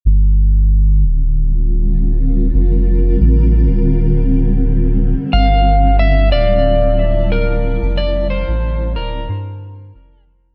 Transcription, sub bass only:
X:1
M:4/4
L:1/16
Q:"Swing 16ths" 1/4=91
K:Gdor
V:1 name="Sub bass" clef=bass
G,,,6 D,,,8- D,,, F,,,- | F,,,3 A,,,3 D,,,8- D,,, z | G,,,6 D,,,8- D,,, F,,,- | F,,,3 A,,,3 D,,,2 G,,4 F,,,4 |]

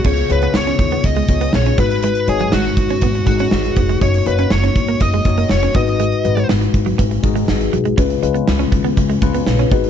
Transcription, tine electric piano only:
X:1
M:4/4
L:1/8
Q:1/4=121
K:G#dor
V:1 name="Tine electric piano"
[B,EGc] [B,DEGc]4 [B,EGc]2 [G,DFB]- | [G,DFB] [G,DFc]4 [G,DFG]3 | [A,DFc] [A,DFc]4 [A,DFc]2 [G,DFB]- | [G,DFB] [G,DFB]4 [G,DFG]3 |
[G,CEB] [G,CEB]4 [G,CEB]2 [G,DFB] |]
V:2 name="Tine electric piano" clef=bass
C,3 z4 G,,- | G,,2 z6 | z6 z G,,- | G,,2 z6 |
C,3 z4 G,, |]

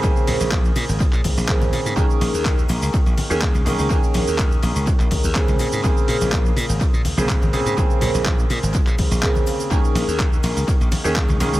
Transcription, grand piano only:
X:1
M:4/4
L:1/16
Q:1/4=124
K:Bbm
V:1 name="Grand piano"
[D,B,CA]12 [D,B,CA]4 | [E,B,DA]8- [E,B,DA]3 [E,B,DA]3 [E,B,DA]2 | [E,B,DA]12 [D,B,CA]4 | [D,B,CA]8- [D,B,CA]3 [D,B,CA]3 [D,B,CA]2 |
[D,B,CA]12 [D,B,CA]4 | [E,B,DA]8- [E,B,DA]3 [E,B,DA]3 [E,B,DA]2 |]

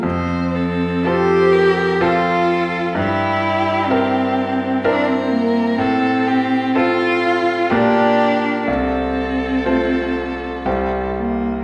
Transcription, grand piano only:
X:1
M:3/4
L:1/8
Q:1/4=62
K:F
V:1 name="Grand piano"
F,,2 [CFA]2 [CFA]2 | G,,2 [CEB]2 [CEB]2 | A,,2 [CFA]2 [B,,B,DG]2 | C,,2 [A,Fc]2 [C,,G,Ec]2 |]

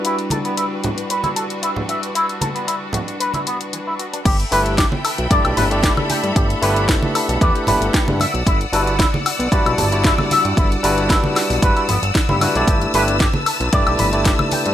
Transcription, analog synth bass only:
X:1
M:4/4
L:1/16
Q:1/4=114
K:G
V:1 name="Analog synth bass" clef=bass
z16 | z16 | G,,, z G,,,3 z2 B,,, G,, B,,, G,,,3 z2 G,, | G,,, z G,,,3 z2 B,,, E,, z G,,, G,,, z G,, z B,,, |
G,,, z G,,,3 z2 B,,, G,, B,,, G,,,3 z2 G,, | G,,, z G,,,3 z2 B,,, G,,, z G,,, G,,, z G,, z B,,, | G,,, z G,,,3 z2 B,,, G,, B,,, G,,,3 z2 G,, |]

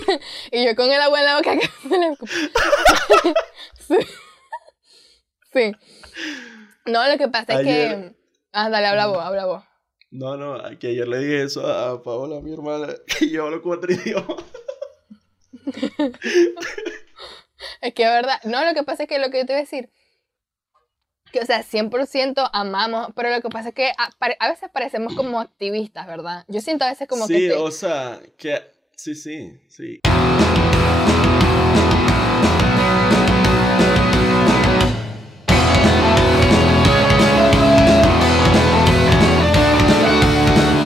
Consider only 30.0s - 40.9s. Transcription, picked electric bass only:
X:1
M:4/4
L:1/8
Q:1/4=177
K:E
V:1 name="Picked electric bass" clef=bass
E,,, C,, E,,, E,,, E,,,2 E,,, E,,, | E,,, E,,, E,,,2 B,,,2 E,,, B,,, | B,,, A,,, B,,, B,,, B,,,2 B,,, B,,, | B,,, B,,, B,,,2 z4 |
E,,,2 E,,, E,,, E,,, E,,, E,,,2 | C,, C,, C,, C,, C,,2 D,, E,,, | E,,,2 E,,, E,,, E,,, E,,, E,,,2 | =D,, D,, D,, D,, D,,2 D,, D,, |]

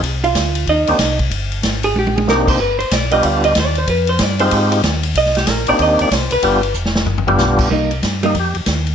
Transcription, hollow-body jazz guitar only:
X:1
M:4/4
L:1/8
Q:"Swing" 1/4=187
K:Cm
V:1 name="Hollow-body jazz guitar"
z [Ff]3 [Ee]3 z | z3 A G A B c | =B c d e f e d c | =B c d c2 z3 |
e G B d e d c =B- | =B2 z6 | [G,B,E] z2 [G,B,E] z4 |]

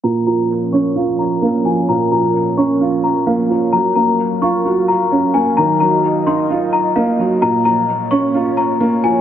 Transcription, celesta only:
X:1
M:4/4
L:1/8
Q:1/4=130
K:Bbm
V:1 name="Celesta"
b b z d' z b2 a | b b z d' z b f2 | b b z d' z b2 a | b b z c' z b f2 |
b b z d' z b2 a |]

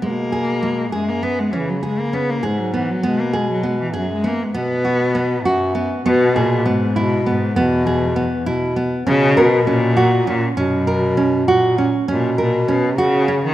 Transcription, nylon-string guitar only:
X:1
M:5/8
L:1/8
Q:1/4=100
K:Elyd
V:1 name="Nylon-string guitar"
G, G G, G B, | C G C G B, | B, G B, G B, | B, F B, F B, |
B, G B, E B, | B, G B, E B, | C A C F C | C A C F C |
C A C F C |]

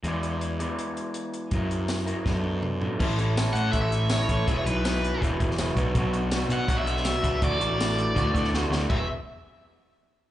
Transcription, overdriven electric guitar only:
X:1
M:4/4
L:1/16
Q:1/4=163
K:Emix
V:1 name="Overdriven electric guitar"
z16 | z16 | z6 f2 e e3 c c3 | e c B6 z8 |
z6 f3 e6- e | d12 z4 | e2 z12 z2 |]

